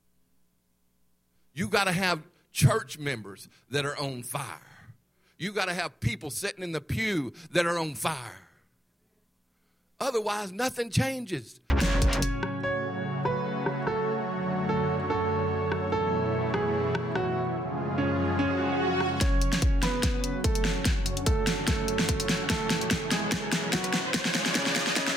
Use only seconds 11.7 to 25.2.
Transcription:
11.70 12.60 A2 medium
11.70 12.60 C#3 medium
11.70 12.60 F#3 medium
11.70 12.60 C#4 medium
11.70 12.62 F#4 medium
11.81 12.21 F#1 loud
11.81 12.56 C#4 medium
11.81 12.56 C#5 loud
11.81 snare loud
11.81 closed hi-hat medium
12.02 kick medium
12.02 closed hi-hat medium
12.13 closed hi-hat medium
12.22 closed hi-hat medium
12.43 cross-stick medium
12.63 14.26 C#3 medium
12.63 15.89 F#3 medium
12.63 15.89 A3 medium
12.63 15.89 F#4 medium
12.63 17.53 C#5 medium
12.63 13.18 C#5 medium
13.25 13.79 B4 medium
13.25 cross-stick medium
13.66 cross-stick medium
13.87 14.11 A4 medium
13.87 cross-stick medium
14.28 17.53 F#2 medium
14.28 15.91 D3 medium
14.69 14.93 A4 medium
15.10 15.85 A4 medium
15.72 cross-stick soft
15.92 17.55 B2 medium
15.92 17.55 E3 medium
15.92 17.55 A3 medium
15.92 17.55 E4 medium
15.92 16.46 A4 medium
16.54 17.08 G#4 medium
16.54 cross-stick medium
16.95 cross-stick medium
17.15 17.40 F#4 medium
17.15 cross-stick medium
17.57 19.19 F#2 medium
17.57 19.19 C#3 medium
17.57 19.19 F3 medium
17.57 19.19 G#3 medium
17.57 19.19 F4 medium
17.57 19.19 G#4 medium
17.98 18.22 C#4 medium
18.39 19.13 C#4 medium
18.39 swell medium
19.00 cross-stick soft
19.21 20.84 C#3 medium
19.21 22.47 F#3 medium
19.21 19.75 C#4 medium
19.21 24.10 C#4 medium
19.21 22.47 F#4 medium
19.21 19.75 C#5 medium
19.21 24.10 C#5 medium
19.21 kick medium
19.21 snare soft
19.21 closed hi-hat medium
19.21 riser medium
19.41 closed hi-hat medium
19.53 snare soft
19.53 closed hi-hat soft
19.62 kick loud
19.62 closed hi-hat medium
19.83 20.37 B3 medium
19.83 20.37 B4 medium
19.83 snare medium
19.83 closed hi-hat medium
20.03 kick loud
20.03 snare soft
20.03 closed hi-hat medium
20.24 closed hi-hat medium
20.44 20.69 A3 medium
20.44 20.69 A4 medium
20.44 kick loud
20.44 closed hi-hat medium
20.55 closed hi-hat medium
20.65 snare medium
20.85 25.17 F#2 medium
20.85 22.48 D3 medium
20.85 kick medium
20.85 snare medium
20.85 closed hi-hat medium
21.06 closed hi-hat medium
21.17 closed hi-hat soft
21.26 21.51 A3 medium
21.26 21.51 A4 medium
21.26 kick medium
21.26 closed hi-hat medium
21.47 snare medium
21.47 closed hi-hat medium
21.67 22.42 A3 medium
21.67 22.42 A4 medium
21.67 kick loud
21.67 snare medium
21.67 closed hi-hat medium
21.88 closed hi-hat medium
21.99 snare medium
22.09 kick medium
22.09 closed hi-hat medium
22.20 closed hi-hat medium
22.29 snare medium
22.29 closed hi-hat soft
22.50 24.12 B2 medium
22.50 24.12 E3 medium
22.50 23.04 A3 medium
22.50 24.12 E4 medium
22.50 23.04 A4 loud
22.50 kick loud
22.50 snare medium
22.50 closed hi-hat medium
22.70 snare medium
22.70 closed hi-hat soft
22.81 closed hi-hat soft
22.91 kick loud
22.91 snare medium
22.91 closed hi-hat medium
23.11 23.65 G#3 medium
23.11 23.65 G#4 medium
23.11 snare medium
23.11 closed hi-hat medium
23.32 kick loud
23.32 snare medium
23.32 closed hi-hat medium
23.52 snare medium
23.52 closed hi-hat medium
23.73 23.98 F#3 medium
23.73 23.98 F#4 medium
23.73 kick medium
23.73 snare medium
23.73 closed hi-hat medium
23.84 closed hi-hat medium
23.93 snare medium
24.14 25.17 C#3 medium
24.14 25.17 F3 medium
24.14 25.17 G#3 medium
24.14 25.17 F4 medium
24.14 25.17 G#4 medium
24.14 kick loud
24.14 snare medium
24.14 closed hi-hat medium
24.25 snare medium
24.35 snare loud
24.35 closed hi-hat soft
24.46 snare medium
24.46 closed hi-hat soft
24.55 24.80 C#3 medium
24.55 24.80 C#4 medium
24.55 kick loud
24.55 snare loud
24.55 closed hi-hat medium
24.66 snare medium
24.76 snare loud
24.76 closed hi-hat medium
24.87 snare medium
24.96 25.17 C#3 medium
24.96 25.17 C#4 medium
24.96 kick loud
24.96 snare loud
24.96 closed hi-hat medium
25.07 snare loud

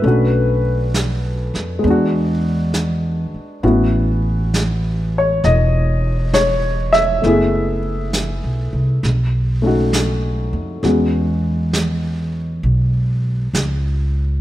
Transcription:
0.00 1.49 B1 medium
0.00 1.82 A3 soft
0.00 0.61 B4 medium
0.04 1.84 C#4 soft
0.04 1.84 D4 soft
0.04 1.85 F#4 soft
0.04 brush sweep soft
0.94 snare soft
0.94 hi-hat pedal soft
1.54 1.82 F2 medium
1.54 snare soft
1.79 3.61 G#3 soft
1.79 3.62 B3 soft
1.84 3.29 E2 medium
1.84 3.64 D4 soft
1.84 brush sweep soft
1.90 3.63 F#4 medium
2.74 snare soft
2.74 hi-hat pedal soft
3.34 muted upright bass stroke soft
3.63 5.39 A1 medium
3.63 7.22 B3 soft
3.63 7.23 C#4 soft
3.63 7.23 E4 soft
3.63 7.23 F#4 medium
3.63 brush sweep soft
4.54 snare soft
4.54 hi-hat pedal soft
5.18 5.46 C#5 medium
5.44 7.19 E1 medium
5.44 6.30 D#5 medium
5.44 brush sweep soft
5.44 snare soft
6.33 6.95 C#5 medium
6.33 snare soft
6.33 hi-hat pedal soft
6.93 7.78 E5 medium
6.93 snare soft
7.22 8.39 F#1 medium
7.22 9.02 A3 soft
7.22 9.03 B3 soft
7.22 9.04 E4 soft
7.22 brush sweep soft
7.22 snare soft
7.27 9.05 G#4 medium
8.13 snare soft
8.13 hi-hat pedal medium
8.44 8.71 B1 medium
8.73 9.01 C2 medium
9.03 10.49 B1 medium
9.03 brush sweep soft
9.03 snare soft
9.62 10.83 A3 soft
9.62 10.83 C#4 soft
9.62 10.84 D#4 soft
9.67 10.84 F#4 soft
9.93 snare soft
9.93 hi-hat pedal medium
10.53 10.81 F2 medium
10.83 12.59 E2 medium
10.83 14.40 G#3 soft
10.83 14.40 B3 soft
10.83 14.40 C#4 soft
10.83 14.40 F#4 soft
10.83 brush sweep soft
10.83 snare soft
11.73 snare soft
11.73 hi-hat pedal soft
12.63 13.50 B1 medium
12.63 brush sweep soft
13.53 14.40 C#2 medium
13.53 snare soft
13.53 hi-hat pedal soft

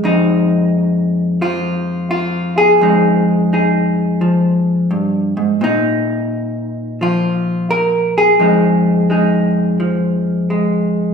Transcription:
0.00 2.80 F2 medium
0.00 2.82 G#3 soft
0.00 1.42 G#4 soft
0.05 2.13 D#4 medium
1.41 2.86 F3 medium
1.41 2.09 F4 medium
2.11 2.57 F4 medium
2.58 3.51 G#4 medium
2.81 4.90 F2 medium
2.81 4.94 G#3 soft
2.81 3.52 D#4 soft
3.53 5.60 D#4 soft
3.53 5.64 G#4 soft
4.21 5.67 F3 soft
4.91 5.36 G2 soft
5.37 5.61 G#2 medium
5.61 8.41 A#2 medium
5.61 7.73 D#4 medium
7.01 8.44 F3 medium
7.01 7.70 F4 medium
7.71 8.17 A#4 medium
8.18 9.10 G#4 medium
8.40 11.13 F2 medium
8.40 9.09 G#3 soft
8.40 9.11 D#4 soft
9.10 10.49 G#3 soft
9.10 11.13 D#4 soft
9.10 11.13 G#4 soft
9.80 11.13 F3 medium
10.50 11.13 G#3 soft

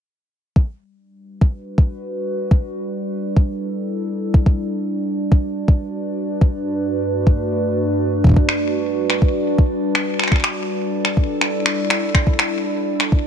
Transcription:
0.56 6.41 G3 medium
0.56 kick medium
0.91 13.27 D4 medium
1.12 3.29 F#4 medium
1.12 3.29 B4 medium
1.41 13.27 D5 medium
1.41 kick medium
1.78 kick loud
2.51 kick loud
3.37 5.24 E4 medium
3.37 5.24 A4 medium
3.37 kick medium
4.34 kick loud
4.46 kick loud
4.65 11.10 F#4 medium
4.65 11.10 B4 medium
5.32 kick loud
5.68 kick loud
6.41 8.37 G2 medium
6.41 kick medium
6.82 8.36 A3 medium
7.27 kick loud
8.24 kick loud
8.27 kick medium
8.29 kick medium
8.32 kick medium
8.34 13.27 G3 medium
8.34 kick soft
8.36 kick loud
8.49 finger snap medium
9.10 finger snap soft
9.22 kick medium
9.58 kick loud
9.95 finger snap medium
10.19 finger snap soft
10.24 finger snap soft
10.28 finger snap soft
10.32 finger snap soft
10.32 kick medium
10.36 finger snap soft
10.40 finger snap soft
10.44 finger snap medium
10.50 13.05 A4 medium
11.05 finger snap soft
11.13 13.05 E4 medium
11.13 kick medium
11.41 finger snap soft
11.66 finger snap medium
11.90 finger snap medium
12.14 finger snap soft
12.14 kick loud
12.27 kick medium
12.39 finger snap medium
12.84 13.27 F#4 medium
13.00 finger snap soft
13.12 13.27 B4 medium
13.12 kick medium

